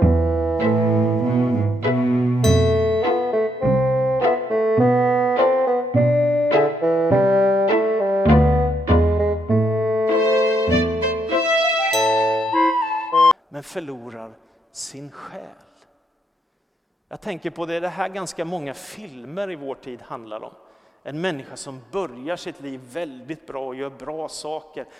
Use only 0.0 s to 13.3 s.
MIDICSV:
0, 0, Header, 1, 10, 480
1, 0, Start_track
1, 0, Key_signature, 0, "minor"
1, 0, Tempo, 603015
1, 21, Time_signature, 4, 2, 24, 8
1, 2421, Tempo, 583658
1, 6741, Tempo, 603622
1, 10733, End_track
2, 0, Start_track
2, 0, Title_t, "Flute"
2, 0, Program_c, 0, 73
2, 9144, Note_on_c, 0, 76, 52
2, 9199, Note_off_c, 0, 76, 0
2, 9393, Note_on_c, 0, 77, 37
2, 9441, Note_off_c, 0, 77, 0
2, 9513, Note_on_c, 0, 79, 51
2, 9625, Note_off_c, 0, 79, 0
2, 9630, Note_on_c, 0, 81, 66
2, 10110, Note_on_c, 0, 83, 58
2, 10122, Note_off_c, 0, 81, 0
2, 10340, Note_on_c, 0, 81, 56
2, 10351, Note_off_c, 0, 83, 0
2, 10572, Note_off_c, 0, 81, 0
2, 10576, Note_on_c, 0, 84, 69
2, 10733, Note_off_c, 0, 84, 0
2, 10733, End_track
3, 0, Start_track
3, 0, Title_t, "Violin section"
3, 0, Program_c, 1, 48
3, 496, Note_on_c, 1, 76, 37
3, 859, Note_off_c, 1, 76, 0
3, 1472, Note_on_c, 1, 76, 41
3, 1829, Note_off_c, 1, 76, 0
3, 2426, Note_on_c, 1, 76, 41
3, 2784, Note_off_c, 1, 76, 0
3, 3402, Note_on_c, 1, 76, 45
3, 3754, Note_off_c, 1, 76, 0
3, 4357, Note_on_c, 1, 74, 47
3, 4706, Note_off_c, 1, 74, 0
3, 5294, Note_on_c, 1, 76, 53
3, 5650, Note_off_c, 1, 76, 0
3, 6252, Note_on_c, 1, 76, 47
3, 6613, Note_off_c, 1, 76, 0
3, 6747, Note_on_c, 1, 74, 53
3, 7099, Note_off_c, 1, 74, 0
3, 7223, Note_on_c, 1, 74, 43
3, 7578, Note_off_c, 1, 74, 0
3, 8188, Note_on_c, 1, 72, 39
3, 8545, Note_off_c, 1, 72, 0
3, 9154, Note_on_c, 1, 72, 43
3, 9515, Note_off_c, 1, 72, 0
3, 10733, End_track
4, 0, Start_track
4, 0, Title_t, "Oboe"
4, 0, Program_c, 2, 68
4, 10111, Note_on_c, 2, 72, 42
4, 10238, Note_off_c, 2, 72, 0
4, 10733, End_track
5, 0, Start_track
5, 0, Title_t, "Violin section"
5, 0, Program_c, 3, 48
5, 493, Note_on_c, 3, 72, 36
5, 858, Note_off_c, 3, 72, 0
5, 1465, Note_on_c, 3, 71, 42
5, 1825, Note_off_c, 3, 71, 0
5, 2426, Note_on_c, 3, 69, 42
5, 2784, Note_off_c, 3, 69, 0
5, 3388, Note_on_c, 3, 69, 40
5, 3746, Note_off_c, 3, 69, 0
5, 4353, Note_on_c, 3, 69, 49
5, 4704, Note_off_c, 3, 69, 0
5, 5297, Note_on_c, 3, 68, 52
5, 5652, Note_off_c, 3, 68, 0
5, 6253, Note_on_c, 3, 69, 48
5, 6614, Note_off_c, 3, 69, 0
5, 6744, Note_on_c, 3, 71, 48
5, 7097, Note_off_c, 3, 71, 0
5, 7215, Note_on_c, 3, 71, 45
5, 7574, Note_off_c, 3, 71, 0
5, 8185, Note_on_c, 3, 72, 37
5, 8636, Note_off_c, 3, 72, 0
5, 8661, Note_on_c, 3, 74, 38
5, 8725, Note_off_c, 3, 74, 0
5, 8907, Note_on_c, 3, 72, 45
5, 8970, Note_off_c, 3, 72, 0
5, 9147, Note_on_c, 3, 76, 44
5, 9624, Note_off_c, 3, 76, 0
5, 10733, End_track
6, 0, Start_track
6, 0, Title_t, "Viola section"
6, 0, Program_c, 4, 48
6, 502, Note_on_c, 4, 69, 37
6, 862, Note_off_c, 4, 69, 0
6, 1477, Note_on_c, 4, 68, 40
6, 1832, Note_off_c, 4, 68, 0
6, 2426, Note_on_c, 4, 65, 37
6, 2784, Note_off_c, 4, 65, 0
6, 3402, Note_on_c, 4, 65, 43
6, 3754, Note_off_c, 4, 65, 0
6, 4347, Note_on_c, 4, 65, 41
6, 4701, Note_off_c, 4, 65, 0
6, 5293, Note_on_c, 4, 64, 48
6, 5650, Note_off_c, 4, 64, 0
6, 6260, Note_on_c, 4, 64, 45
6, 6618, Note_off_c, 4, 64, 0
6, 6739, Note_on_c, 4, 65, 51
6, 7094, Note_off_c, 4, 65, 0
6, 7218, Note_on_c, 4, 65, 43
6, 7575, Note_off_c, 4, 65, 0
6, 8182, Note_on_c, 4, 64, 38
6, 8542, Note_off_c, 4, 64, 0
6, 9153, Note_on_c, 4, 64, 37
6, 9514, Note_off_c, 4, 64, 0
6, 10733, End_track
7, 0, Start_track
7, 0, Title_t, "Clarinet"
7, 0, Program_c, 5, 71
7, 10109, Note_on_c, 5, 64, 43
7, 10236, Note_off_c, 5, 64, 0
7, 10733, End_track
8, 0, Start_track
8, 0, Title_t, "Bassoon"
8, 0, Program_c, 6, 70
8, 15, Note_on_c, 6, 52, 64
8, 1466, Note_off_c, 6, 52, 0
8, 1939, Note_on_c, 6, 57, 57
8, 2410, Note_on_c, 6, 59, 53
8, 2422, Note_off_c, 6, 57, 0
8, 2653, Note_off_c, 6, 59, 0
8, 2658, Note_on_c, 6, 57, 53
8, 2768, Note_off_c, 6, 57, 0
8, 2892, Note_on_c, 6, 60, 65
8, 3373, Note_off_c, 6, 60, 0
8, 3380, Note_on_c, 6, 59, 58
8, 3490, Note_off_c, 6, 59, 0
8, 3621, Note_on_c, 6, 57, 61
8, 3860, Note_off_c, 6, 57, 0
8, 3866, Note_on_c, 6, 59, 73
8, 4335, Note_off_c, 6, 59, 0
8, 4349, Note_on_c, 6, 60, 65
8, 4577, Note_off_c, 6, 60, 0
8, 4582, Note_on_c, 6, 59, 53
8, 4690, Note_off_c, 6, 59, 0
8, 4824, Note_on_c, 6, 62, 72
8, 5286, Note_off_c, 6, 62, 0
8, 5291, Note_on_c, 6, 50, 64
8, 5399, Note_off_c, 6, 50, 0
8, 5528, Note_on_c, 6, 52, 67
8, 5766, Note_off_c, 6, 52, 0
8, 5772, Note_on_c, 6, 55, 78
8, 6249, Note_on_c, 6, 57, 58
8, 6261, Note_off_c, 6, 55, 0
8, 6498, Note_on_c, 6, 55, 58
8, 6510, Note_off_c, 6, 57, 0
8, 6731, Note_on_c, 6, 59, 68
8, 6744, Note_off_c, 6, 55, 0
8, 7046, Note_off_c, 6, 59, 0
8, 7211, Note_on_c, 6, 56, 52
8, 7437, Note_off_c, 6, 56, 0
8, 7455, Note_on_c, 6, 56, 53
8, 7565, Note_off_c, 6, 56, 0
8, 7700, Note_on_c, 6, 57, 58
8, 9125, Note_off_c, 6, 57, 0
8, 9632, Note_on_c, 6, 45, 54
8, 10031, Note_off_c, 6, 45, 0
8, 10581, Note_on_c, 6, 52, 52
8, 10733, Note_off_c, 6, 52, 0
8, 10733, End_track
9, 0, Start_track
9, 0, Title_t, "Cello section"
9, 0, Program_c, 7, 48
9, 21, Note_on_c, 7, 40, 55
9, 400, Note_off_c, 7, 40, 0
9, 496, Note_on_c, 7, 45, 50
9, 951, Note_off_c, 7, 45, 0
9, 987, Note_on_c, 7, 47, 45
9, 1228, Note_off_c, 7, 47, 0
9, 1228, Note_on_c, 7, 44, 46
9, 1292, Note_off_c, 7, 44, 0
9, 1468, Note_on_c, 7, 47, 45
9, 1939, Note_off_c, 7, 47, 0
9, 1946, Note_on_c, 7, 41, 47
9, 2321, Note_off_c, 7, 41, 0
9, 2906, Note_on_c, 7, 36, 52
9, 3289, Note_off_c, 7, 36, 0
9, 3874, Note_on_c, 7, 47, 48
9, 4250, Note_off_c, 7, 47, 0
9, 4830, Note_on_c, 7, 47, 59
9, 5202, Note_off_c, 7, 47, 0
9, 5773, Note_on_c, 7, 48, 61
9, 6153, Note_off_c, 7, 48, 0
9, 6741, Note_on_c, 7, 38, 59
9, 7118, Note_off_c, 7, 38, 0
9, 7217, Note_on_c, 7, 40, 48
9, 7598, Note_off_c, 7, 40, 0
9, 7702, Note_on_c, 7, 45, 45
9, 8085, Note_off_c, 7, 45, 0
9, 8667, Note_on_c, 7, 40, 47
9, 9052, Note_off_c, 7, 40, 0
9, 10733, End_track
10, 0, Start_track
10, 0, Title_t, "Drums"
10, 1943, Note_on_c, 9, 81, 33
10, 2023, Note_off_c, 9, 81, 0
10, 9634, Note_on_c, 9, 81, 36
10, 9713, Note_off_c, 9, 81, 0
10, 10733, End_track
0, 0, End_of_file